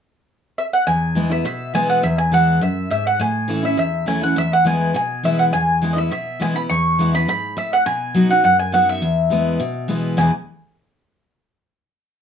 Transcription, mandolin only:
0, 0, Header, 1, 2, 480
1, 0, Start_track
1, 0, Key_signature, 4, "major"
1, 0, Tempo, 290557
1, 1442, Time_signature, 4, 2, 24, 8
1, 20176, End_track
2, 0, Start_track
2, 0, Title_t, "Mandolin"
2, 0, Program_c, 0, 25
2, 963, Note_on_c, 0, 76, 82
2, 1045, Note_off_c, 0, 76, 0
2, 1212, Note_on_c, 0, 78, 84
2, 1427, Note_off_c, 0, 78, 0
2, 1435, Note_on_c, 0, 80, 88
2, 2166, Note_off_c, 0, 80, 0
2, 2172, Note_on_c, 0, 76, 85
2, 2383, Note_off_c, 0, 76, 0
2, 2403, Note_on_c, 0, 76, 86
2, 2848, Note_off_c, 0, 76, 0
2, 2887, Note_on_c, 0, 80, 95
2, 3113, Note_off_c, 0, 80, 0
2, 3132, Note_on_c, 0, 78, 84
2, 3355, Note_off_c, 0, 78, 0
2, 3362, Note_on_c, 0, 76, 100
2, 3600, Note_off_c, 0, 76, 0
2, 3606, Note_on_c, 0, 80, 92
2, 3824, Note_off_c, 0, 80, 0
2, 3860, Note_on_c, 0, 78, 89
2, 4297, Note_off_c, 0, 78, 0
2, 4335, Note_on_c, 0, 76, 77
2, 4792, Note_off_c, 0, 76, 0
2, 4812, Note_on_c, 0, 76, 80
2, 5036, Note_off_c, 0, 76, 0
2, 5068, Note_on_c, 0, 78, 94
2, 5294, Note_off_c, 0, 78, 0
2, 5301, Note_on_c, 0, 80, 98
2, 5969, Note_off_c, 0, 80, 0
2, 6029, Note_on_c, 0, 76, 82
2, 6238, Note_off_c, 0, 76, 0
2, 6261, Note_on_c, 0, 76, 82
2, 6701, Note_off_c, 0, 76, 0
2, 6737, Note_on_c, 0, 80, 96
2, 6961, Note_off_c, 0, 80, 0
2, 6996, Note_on_c, 0, 78, 86
2, 7203, Note_off_c, 0, 78, 0
2, 7238, Note_on_c, 0, 76, 105
2, 7453, Note_off_c, 0, 76, 0
2, 7488, Note_on_c, 0, 78, 98
2, 7691, Note_off_c, 0, 78, 0
2, 7710, Note_on_c, 0, 80, 95
2, 8174, Note_off_c, 0, 80, 0
2, 8194, Note_on_c, 0, 80, 92
2, 8631, Note_off_c, 0, 80, 0
2, 8675, Note_on_c, 0, 76, 90
2, 8894, Note_off_c, 0, 76, 0
2, 8906, Note_on_c, 0, 78, 91
2, 8989, Note_off_c, 0, 78, 0
2, 9134, Note_on_c, 0, 80, 99
2, 9754, Note_off_c, 0, 80, 0
2, 9798, Note_on_c, 0, 75, 65
2, 9861, Note_off_c, 0, 75, 0
2, 9882, Note_on_c, 0, 76, 86
2, 10091, Note_off_c, 0, 76, 0
2, 10113, Note_on_c, 0, 76, 89
2, 10554, Note_off_c, 0, 76, 0
2, 10605, Note_on_c, 0, 80, 102
2, 10826, Note_off_c, 0, 80, 0
2, 10833, Note_on_c, 0, 83, 102
2, 10915, Note_off_c, 0, 83, 0
2, 11062, Note_on_c, 0, 85, 102
2, 11738, Note_off_c, 0, 85, 0
2, 11806, Note_on_c, 0, 83, 100
2, 12023, Note_off_c, 0, 83, 0
2, 12043, Note_on_c, 0, 83, 105
2, 12480, Note_off_c, 0, 83, 0
2, 12519, Note_on_c, 0, 76, 91
2, 12765, Note_off_c, 0, 76, 0
2, 12772, Note_on_c, 0, 78, 97
2, 12978, Note_off_c, 0, 78, 0
2, 12985, Note_on_c, 0, 80, 115
2, 13659, Note_off_c, 0, 80, 0
2, 13721, Note_on_c, 0, 78, 90
2, 13934, Note_off_c, 0, 78, 0
2, 13954, Note_on_c, 0, 78, 87
2, 14190, Note_off_c, 0, 78, 0
2, 14196, Note_on_c, 0, 80, 89
2, 14410, Note_off_c, 0, 80, 0
2, 14433, Note_on_c, 0, 78, 96
2, 14657, Note_off_c, 0, 78, 0
2, 14692, Note_on_c, 0, 76, 87
2, 16284, Note_off_c, 0, 76, 0
2, 16817, Note_on_c, 0, 80, 91
2, 17046, Note_off_c, 0, 80, 0
2, 20176, End_track
0, 0, End_of_file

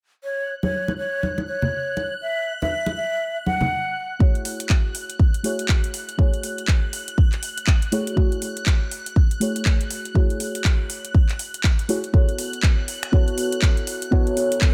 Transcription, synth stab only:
0, 0, Header, 1, 2, 480
1, 0, Start_track
1, 0, Key_signature, 3, "minor"
1, 0, Tempo, 495868
1, 230, Time_signature, 4, 2, 24, 8
1, 14263, End_track
2, 0, Start_track
2, 0, Title_t, "Synth stab"
2, 0, Program_c, 0, 62
2, 4058, Note_on_c, 0, 57, 84
2, 4064, Note_on_c, 0, 64, 76
2, 4069, Note_on_c, 0, 66, 76
2, 4074, Note_on_c, 0, 68, 74
2, 4080, Note_on_c, 0, 73, 89
2, 5241, Note_off_c, 0, 57, 0
2, 5244, Note_off_c, 0, 64, 0
2, 5246, Note_off_c, 0, 66, 0
2, 5249, Note_off_c, 0, 68, 0
2, 5252, Note_off_c, 0, 73, 0
2, 5259, Note_on_c, 0, 57, 71
2, 5263, Note_on_c, 0, 64, 65
2, 5269, Note_on_c, 0, 66, 68
2, 5274, Note_on_c, 0, 68, 65
2, 5280, Note_on_c, 0, 73, 80
2, 5961, Note_off_c, 0, 57, 0
2, 5964, Note_off_c, 0, 64, 0
2, 5966, Note_off_c, 0, 66, 0
2, 5969, Note_off_c, 0, 68, 0
2, 5972, Note_off_c, 0, 73, 0
2, 5978, Note_on_c, 0, 57, 91
2, 5983, Note_on_c, 0, 64, 78
2, 5989, Note_on_c, 0, 66, 80
2, 5994, Note_on_c, 0, 68, 81
2, 5999, Note_on_c, 0, 73, 98
2, 7641, Note_off_c, 0, 57, 0
2, 7644, Note_off_c, 0, 64, 0
2, 7646, Note_off_c, 0, 66, 0
2, 7649, Note_off_c, 0, 68, 0
2, 7652, Note_off_c, 0, 73, 0
2, 7663, Note_on_c, 0, 57, 75
2, 7666, Note_on_c, 0, 64, 71
2, 7669, Note_on_c, 0, 66, 71
2, 7671, Note_on_c, 0, 68, 69
2, 7674, Note_on_c, 0, 73, 86
2, 7883, Note_off_c, 0, 57, 0
2, 7885, Note_off_c, 0, 64, 0
2, 7886, Note_off_c, 0, 66, 0
2, 7888, Note_off_c, 0, 68, 0
2, 7889, Note_off_c, 0, 73, 0
2, 7899, Note_on_c, 0, 57, 85
2, 7905, Note_on_c, 0, 64, 81
2, 7910, Note_on_c, 0, 66, 77
2, 7915, Note_on_c, 0, 68, 77
2, 7921, Note_on_c, 0, 73, 94
2, 9081, Note_off_c, 0, 57, 0
2, 9084, Note_off_c, 0, 64, 0
2, 9087, Note_off_c, 0, 66, 0
2, 9090, Note_off_c, 0, 68, 0
2, 9092, Note_off_c, 0, 73, 0
2, 9099, Note_on_c, 0, 57, 73
2, 9104, Note_on_c, 0, 64, 67
2, 9110, Note_on_c, 0, 66, 67
2, 9114, Note_on_c, 0, 68, 69
2, 9121, Note_on_c, 0, 73, 83
2, 9801, Note_off_c, 0, 57, 0
2, 9804, Note_off_c, 0, 64, 0
2, 9807, Note_off_c, 0, 66, 0
2, 9809, Note_off_c, 0, 68, 0
2, 9812, Note_off_c, 0, 73, 0
2, 9819, Note_on_c, 0, 57, 89
2, 9824, Note_on_c, 0, 64, 82
2, 9829, Note_on_c, 0, 66, 81
2, 9834, Note_on_c, 0, 68, 80
2, 9840, Note_on_c, 0, 73, 95
2, 11481, Note_off_c, 0, 57, 0
2, 11484, Note_off_c, 0, 64, 0
2, 11486, Note_off_c, 0, 66, 0
2, 11489, Note_off_c, 0, 68, 0
2, 11492, Note_off_c, 0, 73, 0
2, 11504, Note_on_c, 0, 57, 85
2, 11506, Note_on_c, 0, 64, 78
2, 11509, Note_on_c, 0, 66, 78
2, 11512, Note_on_c, 0, 68, 79
2, 11514, Note_on_c, 0, 73, 92
2, 11620, Note_off_c, 0, 57, 0
2, 11622, Note_off_c, 0, 64, 0
2, 11623, Note_off_c, 0, 66, 0
2, 11624, Note_off_c, 0, 68, 0
2, 11626, Note_off_c, 0, 73, 0
2, 11739, Note_on_c, 0, 59, 80
2, 11744, Note_on_c, 0, 64, 71
2, 11750, Note_on_c, 0, 66, 71
2, 11755, Note_on_c, 0, 69, 73
2, 11760, Note_on_c, 0, 73, 86
2, 12689, Note_off_c, 0, 59, 0
2, 12692, Note_off_c, 0, 64, 0
2, 12694, Note_off_c, 0, 66, 0
2, 12697, Note_off_c, 0, 69, 0
2, 12699, Note_on_c, 0, 59, 77
2, 12700, Note_off_c, 0, 73, 0
2, 12704, Note_on_c, 0, 64, 70
2, 12709, Note_on_c, 0, 66, 72
2, 12715, Note_on_c, 0, 69, 70
2, 12720, Note_on_c, 0, 73, 82
2, 13647, Note_off_c, 0, 59, 0
2, 13652, Note_off_c, 0, 64, 0
2, 13654, Note_off_c, 0, 66, 0
2, 13657, Note_off_c, 0, 69, 0
2, 13658, Note_on_c, 0, 59, 80
2, 13660, Note_off_c, 0, 73, 0
2, 13664, Note_on_c, 0, 64, 75
2, 13669, Note_on_c, 0, 66, 74
2, 13674, Note_on_c, 0, 69, 75
2, 13679, Note_on_c, 0, 73, 93
2, 14263, Note_off_c, 0, 59, 0
2, 14263, Note_off_c, 0, 64, 0
2, 14263, Note_off_c, 0, 66, 0
2, 14263, Note_off_c, 0, 69, 0
2, 14263, Note_off_c, 0, 73, 0
2, 14263, End_track
0, 0, End_of_file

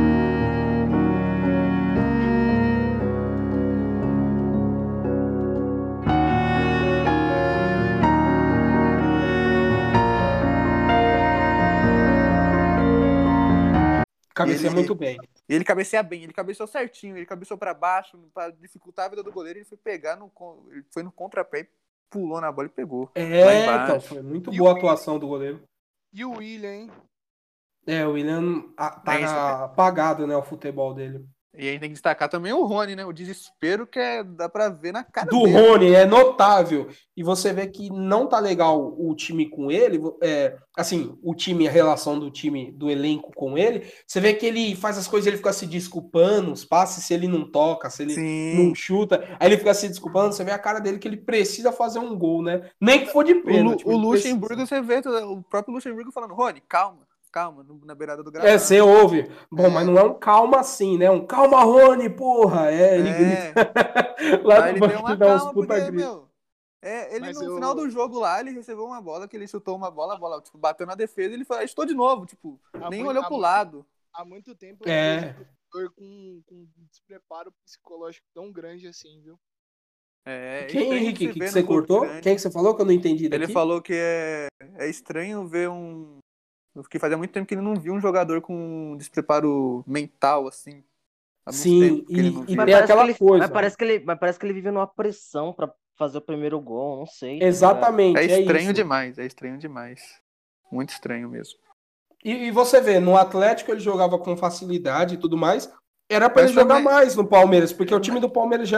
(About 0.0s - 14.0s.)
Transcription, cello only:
0, 0, Header, 1, 2, 480
1, 0, Start_track
1, 0, Key_signature, -6, "minor"
1, 0, Tempo, 1029160
1, 915, Time_signature, 4, 2, 24, 8
1, 2833, Tempo, 967742
1, 4753, Tempo, 949367
1, 6824, End_track
2, 0, Start_track
2, 0, Title_t, "Cello"
2, 0, Program_c, 0, 42
2, 0, Note_on_c, 0, 58, 82
2, 421, Note_off_c, 0, 58, 0
2, 423, Note_on_c, 0, 54, 80
2, 913, Note_on_c, 0, 58, 83
2, 920, Note_off_c, 0, 54, 0
2, 1398, Note_on_c, 0, 56, 61
2, 1405, Note_off_c, 0, 58, 0
2, 2353, Note_off_c, 0, 56, 0
2, 2831, Note_on_c, 0, 66, 82
2, 3321, Note_on_c, 0, 65, 84
2, 3329, Note_off_c, 0, 66, 0
2, 3801, Note_on_c, 0, 63, 69
2, 3808, Note_off_c, 0, 65, 0
2, 4277, Note_on_c, 0, 66, 83
2, 4285, Note_off_c, 0, 63, 0
2, 4748, Note_on_c, 0, 65, 79
2, 4755, Note_off_c, 0, 66, 0
2, 4989, Note_on_c, 0, 63, 86
2, 4996, Note_off_c, 0, 65, 0
2, 6187, Note_on_c, 0, 61, 82
2, 6194, Note_off_c, 0, 63, 0
2, 6669, Note_on_c, 0, 63, 83
2, 6677, Note_off_c, 0, 61, 0
2, 6824, Note_off_c, 0, 63, 0
2, 6824, End_track
0, 0, End_of_file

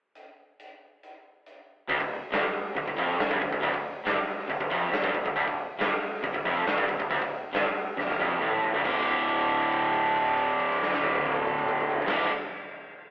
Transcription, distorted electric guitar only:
0, 0, Header, 1, 2, 480
1, 0, Start_track
1, 0, Tempo, 435414
1, 166, Time_signature, 4, 2, 24, 8
1, 14448, End_track
2, 0, Start_track
2, 0, Title_t, "Distorted electric guitar"
2, 0, Program_c, 0, 30
2, 2080, Note_on_c, 0, 38, 110
2, 2183, Note_off_c, 0, 38, 0
2, 2196, Note_on_c, 0, 38, 72
2, 2391, Note_off_c, 0, 38, 0
2, 2567, Note_on_c, 0, 43, 109
2, 2676, Note_off_c, 0, 43, 0
2, 3045, Note_on_c, 0, 38, 68
2, 3162, Note_off_c, 0, 38, 0
2, 3174, Note_on_c, 0, 38, 67
2, 3278, Note_off_c, 0, 38, 0
2, 3283, Note_on_c, 0, 41, 105
2, 3512, Note_off_c, 0, 41, 0
2, 3523, Note_on_c, 0, 38, 69
2, 3640, Note_off_c, 0, 38, 0
2, 3646, Note_on_c, 0, 43, 94
2, 3754, Note_off_c, 0, 43, 0
2, 3763, Note_on_c, 0, 38, 75
2, 3871, Note_off_c, 0, 38, 0
2, 3884, Note_on_c, 0, 38, 80
2, 3983, Note_off_c, 0, 38, 0
2, 3996, Note_on_c, 0, 38, 107
2, 4108, Note_off_c, 0, 38, 0
2, 4124, Note_on_c, 0, 38, 68
2, 4311, Note_off_c, 0, 38, 0
2, 4478, Note_on_c, 0, 43, 114
2, 4588, Note_off_c, 0, 43, 0
2, 4957, Note_on_c, 0, 38, 65
2, 5058, Note_off_c, 0, 38, 0
2, 5071, Note_on_c, 0, 38, 72
2, 5191, Note_off_c, 0, 38, 0
2, 5201, Note_on_c, 0, 41, 108
2, 5429, Note_off_c, 0, 41, 0
2, 5434, Note_on_c, 0, 38, 73
2, 5546, Note_off_c, 0, 38, 0
2, 5550, Note_on_c, 0, 43, 99
2, 5663, Note_off_c, 0, 43, 0
2, 5679, Note_on_c, 0, 38, 75
2, 5784, Note_off_c, 0, 38, 0
2, 5797, Note_on_c, 0, 38, 76
2, 5891, Note_off_c, 0, 38, 0
2, 5904, Note_on_c, 0, 38, 108
2, 6019, Note_off_c, 0, 38, 0
2, 6031, Note_on_c, 0, 38, 71
2, 6222, Note_off_c, 0, 38, 0
2, 6392, Note_on_c, 0, 43, 105
2, 6503, Note_off_c, 0, 43, 0
2, 6870, Note_on_c, 0, 38, 70
2, 6971, Note_off_c, 0, 38, 0
2, 6984, Note_on_c, 0, 38, 79
2, 7106, Note_off_c, 0, 38, 0
2, 7114, Note_on_c, 0, 41, 103
2, 7344, Note_off_c, 0, 41, 0
2, 7349, Note_on_c, 0, 38, 69
2, 7457, Note_off_c, 0, 38, 0
2, 7461, Note_on_c, 0, 43, 100
2, 7574, Note_off_c, 0, 43, 0
2, 7578, Note_on_c, 0, 38, 73
2, 7690, Note_off_c, 0, 38, 0
2, 7703, Note_on_c, 0, 38, 80
2, 7821, Note_off_c, 0, 38, 0
2, 7835, Note_on_c, 0, 38, 108
2, 7944, Note_off_c, 0, 38, 0
2, 7959, Note_on_c, 0, 38, 67
2, 8146, Note_off_c, 0, 38, 0
2, 8321, Note_on_c, 0, 43, 112
2, 8428, Note_off_c, 0, 43, 0
2, 8793, Note_on_c, 0, 38, 74
2, 8911, Note_off_c, 0, 38, 0
2, 8926, Note_on_c, 0, 38, 70
2, 9037, Note_off_c, 0, 38, 0
2, 9041, Note_on_c, 0, 41, 95
2, 9269, Note_off_c, 0, 41, 0
2, 9284, Note_on_c, 0, 45, 95
2, 9631, Note_off_c, 0, 45, 0
2, 9638, Note_on_c, 0, 38, 111
2, 9722, Note_off_c, 0, 38, 0
2, 9736, Note_on_c, 0, 38, 96
2, 9755, Note_on_c, 0, 45, 93
2, 9777, Note_on_c, 0, 50, 101
2, 13294, Note_off_c, 0, 38, 0
2, 13299, Note_on_c, 0, 38, 95
2, 13320, Note_off_c, 0, 45, 0
2, 13324, Note_on_c, 0, 45, 85
2, 13339, Note_off_c, 0, 50, 0
2, 13343, Note_on_c, 0, 50, 103
2, 13525, Note_off_c, 0, 38, 0
2, 13538, Note_off_c, 0, 45, 0
2, 13547, Note_off_c, 0, 50, 0
2, 14448, End_track
0, 0, End_of_file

